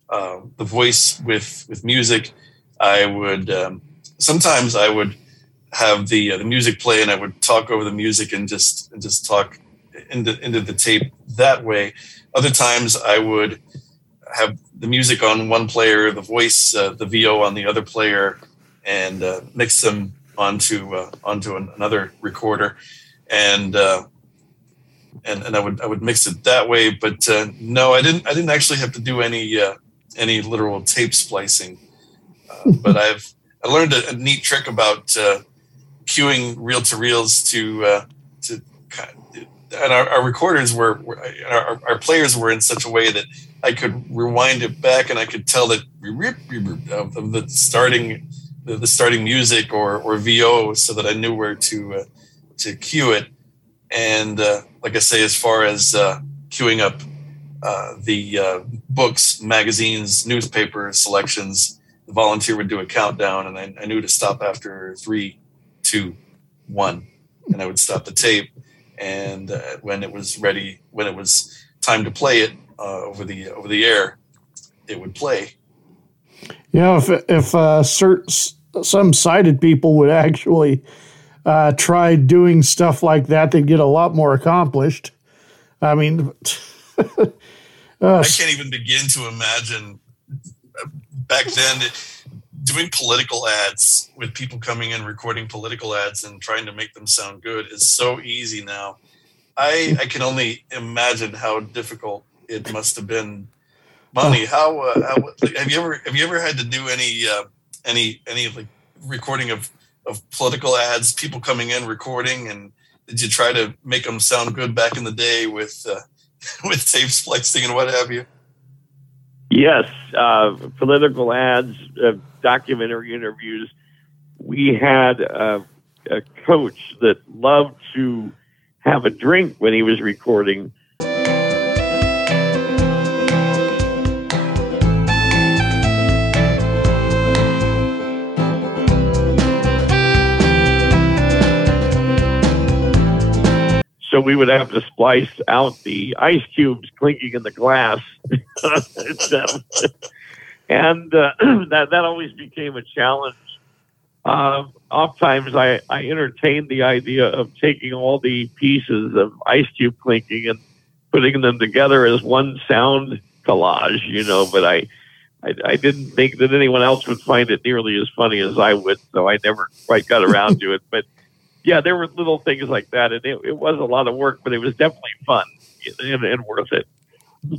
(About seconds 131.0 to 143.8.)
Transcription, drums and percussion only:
131.01 shaker
131.25 finger snap, shaker
131.50 shaker
131.76 kick, shaker
132.02 kick, shaker
132.27 finger snap, shaker
132.53 shaker
132.78 kick, shaker
133.05 shaker
133.28 finger snap, shaker
133.54 shaker
133.69 finger snap
133.79 kick, shaker
134.05 kick, shaker
134.30 finger snap, shaker
134.56 kick, shaker
134.81 kick, shaker
135.07 shaker
135.31 finger snap, shaker
135.56 shaker
135.71 finger snap, shaker
135.83 kick, shaker
136.09 kick, shaker
136.34 finger snap, shaker
136.59 shaker
136.84 kick, shaker
137.10 shaker
137.35 finger snap, shaker
137.60 shaker
138.88 kick, shaker
139.14 shaker
139.38 snare, shaker
139.63 shaker
139.78 snare
139.89 kick, shaker
140.15 kick, shaker
140.40 snare, shaker
140.66 shaker
140.79 shaker
140.91 kick, shaker
141.17 shaker
141.30 shaker
141.41 snare, shaker
141.66 kick, shaker
141.80 snare
141.92 kick, shaker
142.18 kick, shaker
142.43 snare, shaker
142.68 kick, shaker
142.94 kick, shaker
143.20 shaker
143.33 shaker
143.44 snare, shaker
143.69 shaker

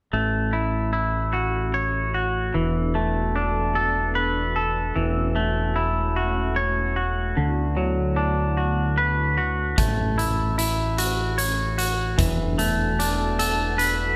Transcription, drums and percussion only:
9.78 kick, closed hi-hat
10.19 closed hi-hat
10.59 closed hi-hat
10.98 closed hi-hat
11.39 closed hi-hat
11.79 closed hi-hat
12.19 kick, closed hi-hat
12.59 closed hi-hat
13.00 closed hi-hat
13.39 closed hi-hat
13.79 closed hi-hat

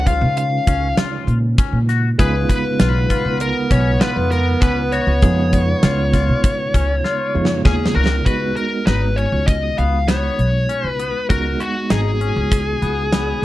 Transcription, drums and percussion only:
0.07 kick, closed hi-hat
0.37 closed hi-hat
0.67 kick, closed hi-hat
0.97 snare, closed hi-hat
1.28 closed hi-hat
1.58 kick, closed hi-hat
1.89 snare, closed hi-hat
2.19 kick, closed hi-hat
2.49 kick, closed hi-hat
2.80 snare, closed hi-hat
3.10 kick, closed hi-hat
3.40 closed hi-hat
3.71 kick, closed hi-hat
4.01 snare, closed hi-hat
4.31 snare, closed hi-hat
4.61 kick, snare, closed hi-hat
4.92 closed hi-hat
5.22 kick, closed hi-hat
5.53 kick, closed hi-hat
5.83 snare, closed hi-hat
6.13 kick, snare, closed hi-hat
6.44 kick, closed hi-hat
6.74 kick, closed hi-hat
7.04 snare
7.45 snare
7.65 kick, snare
7.86 snare
8.06 snare
8.26 kick, closed hi-hat
8.56 closed hi-hat
8.87 snare, closed hi-hat
9.17 closed hi-hat
9.48 kick, closed hi-hat
9.78 closed hi-hat
10.08 snare, closed hi-hat
10.39 closed hi-hat
10.69 closed hi-hat
10.99 closed hi-hat
11.30 kick, closed hi-hat
11.60 closed hi-hat
11.90 snare, closed hi-hat
12.21 closed hi-hat
12.51 kick, closed hi-hat
12.82 closed hi-hat
13.12 snare, closed hi-hat

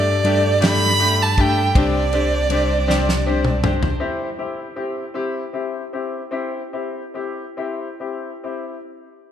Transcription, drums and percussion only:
0.25 ride
0.62 snare, ride
1.01 ride
1.38 kick, ride
1.75 kick, ride
2.13 ride
2.50 ride
2.90 snare
3.09 snare
3.45 mid tom
3.64 mid tom
3.83 floor tom

